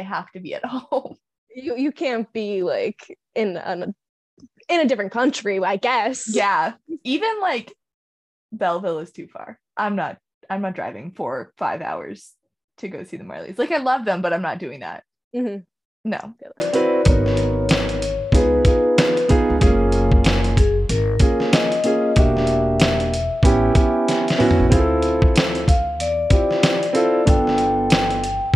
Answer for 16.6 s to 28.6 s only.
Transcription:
Already playing: vibraphone D5
16.61 closed hi-hat
16.73 grand piano C4 E4 F#4 B4, closed hi-hat
17.05 upright bass G#1, grand piano B3 D#4 F#4 A#4, vibraphone C#5, kick, closed hi-hat
17.26 snare
17.37 closed hi-hat
17.69 snare, closed hi-hat
17.89 closed hi-hat
18.02 closed hi-hat
18.32 upright bass C#2, grand piano B3 D#4 F4 G#4, vibraphone B4, kick, closed hi-hat
18.64 grand piano B3 D#4 F4 G#4, kick, closed hi-hat
18.98 snare, closed hi-hat
19.17 closed hi-hat
19.28 grand piano B3 D#4 F4 G#4, kick, closed hi-hat
19.50 upright bass C#2
19.60 upright bass F#1, grand piano G#3 C#4 F4 G#4, kick, closed hi-hat
19.66 grand piano A#3
19.92 closed hi-hat
20.12 kick
20.24 snare, closed hi-hat
20.44 closed hi-hat
20.57 vibraphone G#4, kick, closed hi-hat
20.89 upright bass G#1, vibraphone A#4, closed hi-hat
21.19 grand piano A#3 C#4 F4 G#4, kick, closed hi-hat
21.40 snare
21.53 vibraphone D#5, snare, closed hi-hat
21.72 closed hi-hat
21.84 grand piano A#3 C#4 F4 G#4, closed hi-hat
22.16 upright bass E1, grand piano A#3 D4 F#4 G4, vibraphone E5, kick, closed hi-hat
22.37 snare
22.47 closed hi-hat
22.80 snare, closed hi-hat
23.00 closed hi-hat
23.14 closed hi-hat
23.43 upright bass A1, grand piano B3 C#4 E4 G4, kick, closed hi-hat
23.74 grand piano B3 C#4 E4 G4, kick, closed hi-hat
24.08 snare, closed hi-hat
24.28 snare, closed hi-hat
24.38 grand piano B3 C#4 E4 F#4, mid tom, open hi-hat
24.51 floor tom
24.60 upright bass A1
24.70 upright bass D2, grand piano C4 E4 F4 G#4, kick, closed hi-hat
24.79 grand piano A4
25.02 closed hi-hat
25.22 kick
25.36 snare, closed hi-hat
25.55 closed hi-hat
25.68 vibraphone F5, kick, closed hi-hat
26.00 upright bass E2, vibraphone D5, closed hi-hat
26.30 grand piano C4 E4 F4 G4, kick, closed hi-hat
26.51 snare
26.63 snare, closed hi-hat
26.83 closed hi-hat
26.93 grand piano C4 E4 F4 A4, closed hi-hat
27.25 upright bass G1, grand piano B3 D4 F4 A4, kick, closed hi-hat
27.29 vibraphone G5
27.47 snare
27.58 closed hi-hat
27.90 snare, closed hi-hat
28.10 closed hi-hat
28.24 closed hi-hat

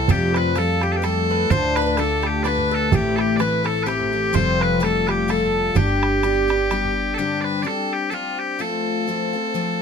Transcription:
Already playing: bagpipes A4, clarinet A4
0.08 upright bass F2, twelve-string acoustic guitar F2 C3 F3 G3 A3 F4, bouzouki G4, clarinet G4, bagpipes G4, bodhran
0.34 clarinet B4, bouzouki B4, bagpipes B4, bodhran
0.55 twelve-string acoustic guitar F3 G3 A3 F4, bouzouki A4, clarinet A4, bagpipes A4, bodhran
0.81 clarinet G4, bagpipes G4, bouzouki G4, bodhran
0.92 bagpipes A4
0.96 bagpipes G4, clarinet B4
1.02 twelve-string acoustic guitar F3 G3 A3 F4, bagpipes A4, clarinet A4, bouzouki A4, bodhran
1.30 bouzouki B4
1.50 upright bass D2, twelve-string acoustic guitar D2 A2 D3 A3 D4 F4, bagpipes C5, bouzouki C5, clarinet C5, bodhran
1.76 clarinet B4, bagpipes B4, bouzouki B4, bodhran
1.82 bouzouki B4
1.86 bouzouki B4
1.97 twelve-string acoustic guitar D3 A3 D4 F4, clarinet A4, bouzouki A4, bagpipes A4, bodhran
2.22 bouzouki G4, bodhran
2.26 bagpipes G4
2.43 twelve-string acoustic guitar D3 A3 D4 F4, bouzouki B4, clarinet B4, bagpipes D5, bodhran
2.47 bagpipes B4
2.58 bodhran
2.71 bouzouki A4, bagpipes A4
2.91 upright bass A1, twelve-string acoustic guitar A2 E3 A3 C4 E4, clarinet G4, bouzouki G4, bagpipes G4, bodhran
3.16 clarinet G4, bagpipes A4, bodhran
3.20 bagpipes G4
3.36 twelve-string acoustic guitar E3, bouzouki B4, bagpipes D5, bodhran
3.40 twelve-string acoustic guitar A3 C4 E4, bagpipes B4, clarinet B4
3.64 bouzouki A4, bagpipes A4, clarinet A4, bodhran
3.83 twelve-string acoustic guitar E3 C4, bouzouki G4, bagpipes G4 B4
3.87 twelve-string acoustic guitar A3 E4, clarinet G4, bodhran
4.01 bodhran
4.13 twelve-string acoustic guitar A3 C4 E4
4.33 upright bass F1, twelve-string acoustic guitar F2 C3 F3 G3 A3 F4, bouzouki C5, clarinet C5, bagpipes C5, bodhran
4.60 clarinet B4, bagpipes B4, bodhran
4.80 twelve-string acoustic guitar F3 G3 A3 F4, bouzouki A4, clarinet A4, bodhran
4.84 bagpipes A4
5.07 bouzouki G4, clarinet G4, bagpipes G4 B4, bodhran
5.28 twelve-string acoustic guitar F3 G3 A3 F4, bouzouki A4, bagpipes A4, clarinet A4, bodhran
5.43 bodhran
5.72 upright bass G1, twelve-string acoustic guitar G3, bouzouki G4, clarinet A4
5.76 twelve-string acoustic guitar B3 D4 G4, bagpipes G4, clarinet G4, bodhran
6.03 bodhran
6.23 twelve-string acoustic guitar G3 B3 D4 G4, bodhran
6.48 twelve-string acoustic guitar B3 D4 G4, bodhran
6.71 twelve-string acoustic guitar G3 B3 D4 G4, bodhran
6.85 bodhran
7.14 bagpipes G4 A4
7.18 twelve-string acoustic guitar G2 D3 G3 C4 D4 G4
7.41 bagpipes B4 D5
7.63 twelve-string acoustic guitar G3 C4 D4 G4, bagpipes D5
7.67 bagpipes A4
7.93 bagpipes G4
8.10 twelve-string acoustic guitar G3 C4 D4 G4, bagpipes F4 A4
8.39 bagpipes G4
8.59 twelve-string acoustic guitar F3 A3 C4 F4, bagpipes A4
9.07 twelve-string acoustic guitar F3 A3 C4 F4
9.33 twelve-string acoustic guitar A3 C4 F4
9.54 twelve-string acoustic guitar F3 A3 C4 F4

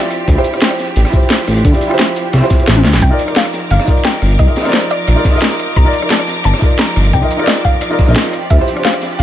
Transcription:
Already playing: string section F3 C4 G4, felt piano E4 F4 G4 D5
0.02 snare, shaker
0.10 string section D4, cross-stick, closed hi-hat, shaker
0.28 analog synth bass D2, kick, closed hi-hat
0.35 felt piano E4 F4 G4 C5
0.44 closed hi-hat, shaker
0.50 felt piano E4 F4, cross-stick, closed hi-hat
0.55 felt piano G4 C5
0.62 snare, closed hi-hat
0.71 cross-stick, shaker
0.79 snare, closed hi-hat, shaker
0.96 analog synth bass A1, closed hi-hat
1.05 cross-stick, snare
1.10 felt piano E4 F4, kick, closed hi-hat, shaker
1.14 felt piano G4 C5
1.23 closed hi-hat
1.30 snare, closed hi-hat
1.39 shaker
1.48 analog synth bass A1, cross-stick, closed hi-hat, open hi-hat, shaker
1.57 closed hi-hat
1.65 analog synth bass D2, kick, closed hi-hat
1.72 felt piano E4 F4 G4 D5, closed hi-hat, shaker
1.81 closed hi-hat, shaker
1.87 felt piano E4 F4, cross-stick
1.92 felt piano G4 C5
1.99 snare, closed hi-hat
2.08 shaker
2.16 closed hi-hat, shaker
2.33 analog synth bass C2, cross-stick, snare, closed hi-hat
2.40 felt piano E4 F4 G4 C5
2.50 kick, snare, closed hi-hat, shaker
2.56 felt piano E4 F4, closed hi-hat
2.60 felt piano G4 C5
2.67 analog synth bass A1, snare, closed hi-hat
2.76 snare, high tom, shaker
2.85 analog synth bass D2, cross-stick, snare, closed hi-hat, shaker
2.94 analog synth bass A1, snare
3.02 analog synth bass C2, string section F3 D#4 A#4 D6, synth pluck G5, kick, closed hi-hat
3.09 felt piano D#4 F4 A#4 D5
3.19 closed hi-hat, shaker
3.25 felt piano D#4 F4, cross-stick, closed hi-hat
3.29 felt piano A#4 D5
3.36 synth pluck F5, snare, closed hi-hat
3.45 cross-stick, shaker
3.53 snare, closed hi-hat, shaker
3.70 analog synth bass G1, synth pluck F5, closed hi-hat
3.79 cross-stick, snare
3.84 felt piano D#4 F4, kick, closed hi-hat, shaker
3.89 felt piano A#4 D5
3.97 closed hi-hat
4.04 synth pluck G5, snare, closed hi-hat
4.14 shaker
4.22 analog synth bass G1, cross-stick, closed hi-hat, open hi-hat, shaker
4.32 closed hi-hat
4.39 analog synth bass C2, synth pluck D#5, kick, closed hi-hat
4.46 felt piano D#4 F4 A#4 D#5, closed hi-hat
4.56 snare, closed hi-hat, shaker
4.62 felt piano D#4 F4, cross-stick
4.66 felt piano A#4 D5, snare, closed hi-hat
4.69 snare, closed hi-hat
4.73 synth pluck C5, snare, closed hi-hat
4.82 shaker
4.90 synth pluck D5, closed hi-hat, shaker
5.08 analog synth bass A#1, cross-stick, closed hi-hat
5.15 felt piano D#4 F4 A#4 D5
5.24 kick, snare, closed hi-hat, shaker
5.30 felt piano D#4 F4, closed hi-hat
5.35 felt piano A#4 D#5
5.42 snare, closed hi-hat
5.51 snare, shaker
5.59 cross-stick, closed hi-hat, shaker
5.76 analog synth bass C2, synth pluck A#5, kick, closed hi-hat
5.84 felt piano D#4 F4 A#4 D5
5.93 closed hi-hat, shaker
5.99 felt piano D#4 F4, cross-stick, closed hi-hat
6.03 felt piano A#4 D5
6.10 synth pluck A5, snare, closed hi-hat
6.20 cross-stick, shaker
6.28 snare, closed hi-hat, shaker
6.44 analog synth bass G1, synth pluck A5, closed hi-hat
6.54 cross-stick, snare
6.59 felt piano D#4 F4, kick, closed hi-hat, shaker
6.63 felt piano A#4 D5, closed hi-hat
6.71 closed hi-hat
6.79 synth pluck A#5, snare, closed hi-hat
6.88 shaker
6.96 analog synth bass G1, cross-stick, closed hi-hat, open hi-hat, shaker
7.05 closed hi-hat
7.13 analog synth bass C2, synth pluck G5, kick, closed hi-hat
7.21 felt piano D#4 F4 A#4 D#5, closed hi-hat
7.30 closed hi-hat, shaker
7.36 felt piano D#4 F4, cross-stick
7.41 felt piano A#4 D5
7.47 synth pluck D#5, snare, closed hi-hat
7.56 shaker
7.65 synth pluck F5, kick, closed hi-hat, shaker
7.81 cross-stick, closed hi-hat
7.89 felt piano D#4 F4 A#4 D5, shaker
7.98 kick, snare, closed hi-hat, shaker
8.06 analog synth bass A#1, felt piano D#4 F4 A#4 D#5, closed hi-hat
8.16 snare, closed hi-hat
8.25 snare, shaker
8.33 string section C4 G4 D5, cross-stick, closed hi-hat, shaker
8.50 analog synth bass D2, synth pluck E5, kick, closed hi-hat
8.58 felt piano E4 F4 G4 C5
8.67 closed hi-hat, shaker
8.73 felt piano D4 F4, cross-stick, closed hi-hat
8.78 felt piano G4 C5
8.85 synth pluck F5, snare, closed hi-hat
8.94 cross-stick, shaker
9.02 snare, closed hi-hat, shaker
9.19 synth pluck F5, closed hi-hat

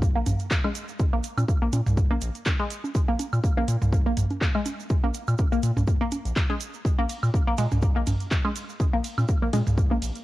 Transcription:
Already playing: analog synth bass C2
0.02 kick, shaker
0.16 analog synth bass A#1, synth arpeggio sound A#3
0.26 analog synth bass A#1, closed hi-hat, mid tom, low bongo, shaker
0.39 closed hi-hat, shaker
0.51 kick, clap, shaker
0.64 synth arpeggio sound G#3, low bongo, high woodblock
0.75 closed hi-hat, shaker
0.88 shaker
1.00 kick, low bongo, shaker
1.13 analog synth bass A#1, synth arpeggio sound A#3
1.24 closed hi-hat, shaker
1.37 analog synth bass A#2, low bongo, high woodblock, shaker
1.48 kick, shaker
1.62 analog synth bass A#1, synth arpeggio sound A#3
1.73 analog synth bass A#2, closed hi-hat, low bongo, shaker
1.86 analog synth bass C2, mid tom, shaker
1.97 kick, shaker
2.11 analog synth bass A#1, synth arpeggio sound A#3, low bongo
2.21 analog synth bass A#1, closed hi-hat, shaker
2.35 closed hi-hat, shaker
2.46 kick, clap, low bongo, shaker
2.60 synth arpeggio sound G#3
2.70 closed hi-hat, shaker
2.84 low bongo, shaker
2.95 kick, shaker
3.08 analog synth bass A#1, synth arpeggio sound A#3
3.19 closed hi-hat, low bongo, shaker
3.33 analog synth bass A#2, high woodblock, shaker
3.44 kick, shaker
3.57 analog synth bass A#1, synth arpeggio sound A#3, low bongo
3.68 analog synth bass A#2, closed hi-hat, shaker
3.82 analog synth bass C2, mid tom, shaker
3.92 kick, low bongo, shaker
4.06 analog synth bass A#1, synth arpeggio sound A#3
4.17 analog synth bass A#1, closed hi-hat, mid tom, shaker
4.30 closed hi-hat, low bongo, shaker
4.41 kick, clap, shaker
4.55 synth arpeggio sound G#3, high woodblock
4.66 closed hi-hat, low bongo, shaker
4.80 shaker
4.90 kick, shaker
5.03 analog synth bass A#1, synth arpeggio sound A#3, low bongo
5.14 closed hi-hat, shaker
5.28 analog synth bass A#2, high woodblock, shaker
5.38 kick, low bongo, shaker
5.52 analog synth bass A#1, synth arpeggio sound A#3, shaker
5.63 analog synth bass A#2, closed hi-hat, shaker
5.77 analog synth bass C2, mid tom, low bongo, shaker
5.87 kick, shaker
6.01 synth arpeggio sound A#3
6.12 closed hi-hat, low bongo, shaker
6.25 analog synth bass A#1, closed hi-hat, shaker
6.36 kick, clap, shaker
6.50 synth arpeggio sound G#3, low bongo
6.61 closed hi-hat, shaker
6.74 shaker
6.85 kick, shaker
6.99 analog synth bass A#1, synth arpeggio sound A#3, low bongo
7.09 closed hi-hat, ride, shaker
7.23 analog synth bass A#2, high woodblock, shaker
7.34 kick, low bongo, shaker
7.47 analog synth bass A#1, synth arpeggio sound A#3
7.58 analog synth bass A#2, synth arpeggio sound G#3, closed hi-hat, ride, shaker
7.71 analog synth bass C2, mid tom, low bongo, shaker
7.82 kick, shaker
7.96 analog synth bass A#1, synth arpeggio sound A#3
8.07 analog synth bass A#1, closed hi-hat, mid tom, ride, low bongo, shaker
8.20 closed hi-hat, shaker
8.31 kick, clap, shaker
8.45 synth arpeggio sound G#3, low bongo, high woodblock
8.56 closed hi-hat, ride, shaker
8.70 shaker
8.80 kick, low bongo, shaker
8.94 analog synth bass A#1, synth arpeggio sound A#3
9.04 closed hi-hat, ride, shaker
9.18 analog synth bass A#2, low bongo, high woodblock, shaker
9.29 kick, shaker
9.42 analog synth bass A#1, synth arpeggio sound A#3
9.53 analog synth bass A#2, synth arpeggio sound G#3, closed hi-hat, ride, low bongo, shaker
9.67 analog synth bass C2, mid tom, shaker
9.78 kick, shaker
9.91 analog synth bass A#1, synth arpeggio sound A#3, low bongo
10.02 analog synth bass A#1, closed hi-hat, ride, shaker
10.15 closed hi-hat, shaker

